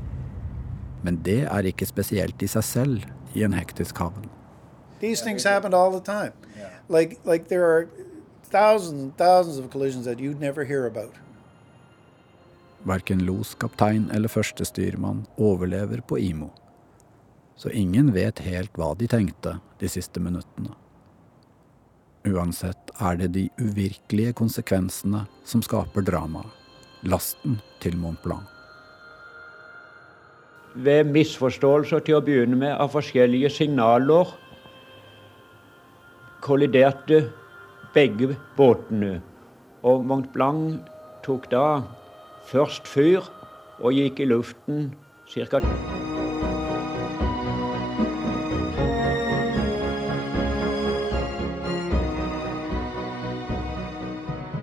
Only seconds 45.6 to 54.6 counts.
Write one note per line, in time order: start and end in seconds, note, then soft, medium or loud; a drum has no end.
45.62 45.71 B1 medium
45.62 45.74 B1 medium
45.62 47.17 D#3 medium
45.62 47.17 D#3 loud
45.62 45.72 F#3 medium
45.62 45.72 D#4 medium
45.62 48.78 D#4 medium
45.62 47.21 D#4 medium
45.62 48.78 F#4 medium
45.62 45.70 B4 medium
45.62 48.78 B4 medium
45.62 45.70 D#5 medium
45.62 48.78 F#5 medium
45.62 47.17 D#6 loud
45.62 taiko loud
45.88 46.00 B1 medium
45.88 45.98 B1 medium
45.88 45.98 F#3 medium
45.88 45.98 D#4 medium
45.88 45.96 B4 medium
45.88 45.97 D#5 medium
46.15 46.26 B1 medium
46.15 46.24 B1 medium
46.15 46.24 F#3 medium
46.15 46.24 D#4 medium
46.15 46.23 B4 medium
46.15 46.23 D#5 medium
46.40 46.52 B1 medium
46.40 46.50 B1 medium
46.40 46.51 F#3 medium
46.40 46.51 D#4 medium
46.40 46.48 B4 medium
46.40 46.49 D#5 medium
46.40 taiko medium
46.66 46.78 B1 medium
46.66 46.76 B1 medium
46.66 46.76 F#3 medium
46.66 46.76 D#4 medium
46.66 46.75 B4 medium
46.66 46.74 D#5 medium
46.93 47.05 B1 medium
46.93 47.02 B1 medium
46.93 47.02 F#3 medium
46.93 47.02 D#4 medium
46.93 47.01 B4 medium
46.93 47.01 D#5 medium
47.19 47.29 B1 medium
47.19 47.31 B1 medium
47.19 47.97 B2 medium
47.19 47.28 F#3 medium
47.19 47.97 B3 medium
47.19 47.28 D#4 medium
47.19 47.28 B4 medium
47.19 47.28 D#5 medium
47.19 47.99 B5 loud
47.19 taiko loud
47.45 47.55 B1 medium
47.45 47.58 B1 medium
47.45 47.53 F#3 medium
47.45 47.53 D#4 medium
47.45 47.54 B4 medium
47.45 47.53 D#5 medium
47.72 47.83 B1 medium
47.72 47.81 B1 medium
47.72 47.80 F#3 medium
47.72 47.81 D#4 medium
47.72 47.81 B4 medium
47.72 47.80 D#5 medium
47.98 48.09 B1 medium
47.98 48.07 B1 medium
47.98 48.75 D#3 medium
47.98 48.77 D#3 medium
47.98 48.07 F#3 medium
47.98 48.57 D#4 medium
47.98 48.07 D#4 medium
47.98 48.07 B4 medium
47.98 48.07 D#5 medium
47.98 48.77 D#6 loud
47.98 taiko high medium
48.25 48.35 B1 medium
48.25 48.33 B1 medium
48.25 48.33 F#3 medium
48.25 48.34 D#4 medium
48.25 48.33 B4 medium
48.25 48.33 D#5 medium
48.25 taiko high medium
48.50 48.59 B1 medium
48.50 48.62 B1 medium
48.50 48.59 F#3 medium
48.50 48.59 D#4 medium
48.50 48.59 B4 medium
48.50 48.58 D#5 medium
48.50 taiko low medium
48.74 48.85 C#2 medium
48.74 48.88 C#2 medium
48.74 49.52 C#3 medium
48.74 48.85 F3 medium
48.74 49.54 A#3 loud
48.74 51.92 C#4 loud
48.74 48.85 F4 medium
48.74 48.86 G#4 medium
48.74 49.53 A#4 loud
48.74 51.92 C#5 medium
48.74 48.86 C#5 medium
48.74 51.92 F5 medium
48.74 49.56 A#6 loud
48.74 taiko loud
48.78 51.92 G#4 medium
49.03 49.13 C#2 medium
49.03 49.11 C#2 medium
49.03 49.12 F3 medium
49.03 49.12 F4 medium
49.03 49.11 G#4 medium
49.03 49.11 C#5 medium
49.29 49.39 C#2 medium
49.29 49.38 C#2 medium
49.29 49.39 F3 medium
49.29 49.39 F4 medium
49.29 49.38 G#4 medium
49.29 49.38 C#5 medium
49.55 49.65 C#2 medium
49.55 49.64 C#2 medium
49.55 49.64 F3 medium
49.55 50.17 G#3 medium
49.55 50.32 G#3 medium
49.55 49.65 F4 medium
49.55 50.33 G#4 medium
49.55 49.64 G#4 medium
49.55 49.65 C#5 medium
49.55 50.32 G#6 loud
49.55 taiko medium
49.81 49.92 C#2 medium
49.81 49.90 C#2 medium
49.81 49.91 F3 medium
49.81 49.91 F4 medium
49.81 49.90 G#4 medium
49.81 49.90 C#5 medium
50.08 50.18 C#2 medium
50.08 50.16 C#2 medium
50.08 50.16 F3 medium
50.08 50.17 F4 medium
50.08 50.16 G#4 medium
50.08 50.16 C#5 medium
50.33 50.44 C#2 medium
50.33 50.42 C#2 medium
50.33 50.42 F3 medium
50.33 51.11 G#3 loud
50.33 50.43 F4 medium
50.33 50.42 G#4 medium
50.33 51.11 G#4 loud
50.33 50.42 C#5 medium
50.33 51.11 G#6 loud
50.33 taiko loud
50.60 50.71 C#2 medium
50.60 50.69 C#2 medium
50.60 50.68 F3 medium
50.60 50.68 F4 medium
50.60 50.68 G#4 medium
50.60 50.68 C#5 medium
50.85 50.97 C#2 medium
50.85 50.94 C#2 medium
50.85 50.95 F3 medium
50.85 50.95 F4 medium
50.85 50.94 G#4 medium
50.85 50.93 C#5 medium
51.11 51.23 C#2 medium
51.11 51.21 C#2 medium
51.11 51.39 F3 medium
51.11 51.21 F3 medium
51.11 51.39 F4 medium
51.11 51.22 F4 medium
51.11 51.19 G#4 medium
51.11 51.19 C#5 medium
51.11 51.39 F6 loud
51.11 taiko medium
51.38 51.46 C#2 medium
51.38 51.50 C#2 medium
51.38 51.48 F3 medium
51.38 51.48 F4 medium
51.38 51.46 G#4 medium
51.38 51.46 C#5 medium
51.63 51.75 C#2 medium
51.63 51.73 C#2 medium
51.63 51.90 F3 medium
51.63 51.74 F3 medium
51.63 51.90 F4 medium
51.63 51.74 F4 medium
51.63 51.72 G#4 medium
51.63 51.71 C#5 medium
51.63 51.89 F6 loud
51.90 52.02 B1 medium
51.90 52.00 B1 medium
51.90 52.70 D#3 medium
51.90 52.71 D#3 medium
51.90 52.00 F#3 medium
51.90 52.00 D#4 medium
51.90 52.70 D#4 medium
51.90 54.63 D#4 medium
51.90 54.63 F#4 medium
51.90 51.98 B4 medium
51.90 54.63 B4 medium
51.90 51.98 D#5 medium
51.90 54.63 F#5 medium
51.90 52.69 D#6 loud
51.90 taiko loud
52.16 52.28 B1 medium
52.16 52.25 B1 medium
52.16 52.26 F#3 medium
52.16 52.25 D#4 medium
52.16 52.24 B4 medium
52.16 52.25 D#5 medium
52.43 52.51 B1 medium
52.43 52.54 B1 medium
52.43 52.51 F#3 soft
52.43 52.52 D#4 medium
52.43 52.52 B4 medium
52.43 52.51 D#5 medium
52.69 52.77 B1 medium
52.69 52.80 B1 medium
52.69 53.49 B2 medium
52.69 53.50 B2 medium
52.69 52.78 F#3 medium
52.69 53.47 B3 medium
52.69 52.78 D#4 medium
52.69 52.78 B4 medium
52.69 52.77 D#5 medium
52.69 53.48 B5 medium
52.69 taiko medium
52.94 53.05 B1 medium
52.94 53.04 B1 medium
52.94 53.05 F#3 soft
52.94 53.06 D#4 soft
52.94 53.05 B4 medium
52.94 53.04 D#5 soft
53.22 53.32 B1 soft
53.22 53.30 B1 soft
53.22 53.31 F#3 soft
53.22 53.31 D#4 soft
53.22 53.31 B4 soft
53.22 53.31 D#5 soft
53.47 53.58 B1 medium
53.47 53.56 B1 medium
53.47 54.26 D#3 medium
53.47 53.57 F#3 soft
53.47 54.25 D#4 medium
53.47 53.57 D#4 soft
53.47 53.57 B4 medium
53.47 53.57 D#5 soft
53.47 54.26 D#6 medium
53.47 taiko medium
53.74 53.83 B1 soft
53.74 53.86 B1 soft
53.74 53.84 F#3 soft
53.74 53.84 D#4 soft
53.74 53.82 B4 soft
53.74 53.83 D#5 soft
54.01 54.11 B1 soft
54.01 54.10 B1 soft
54.01 54.09 F#3 soft
54.01 54.10 D#4 soft
54.01 54.09 B4 soft
54.01 54.09 D#5 soft
54.26 54.38 B1 soft
54.26 54.36 B1 soft
54.26 54.52 F#3 medium
54.26 54.34 B4 soft
54.26 54.35 D#5 soft
54.26 taiko mid medium
54.53 54.62 B1 soft
54.53 54.63 B1 soft
54.53 54.63 G#3 soft
54.53 54.61 B4 soft
54.53 54.61 D#5 soft
54.53 taiko mid medium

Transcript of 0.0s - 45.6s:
Men det er ikke spesielt i seg selv i en hektisk havn. These things happened all the time. Like like there are thousands and thousands of collisions that you'd never hear about. Verken los, kaptein eller førstestyrmann overlever på Imo. Så ingen vet helt hva de tenkte de siste minuttene. Uansett er det de uvirkelige konsekvensene som skaper dramaet. Lasten til Mont Blanc. Ved misforståelser til å begynne med av forskjellige signaler kolliderte begge båtene. Og Mont Blanc tok da først fyr og gikk i luften ca.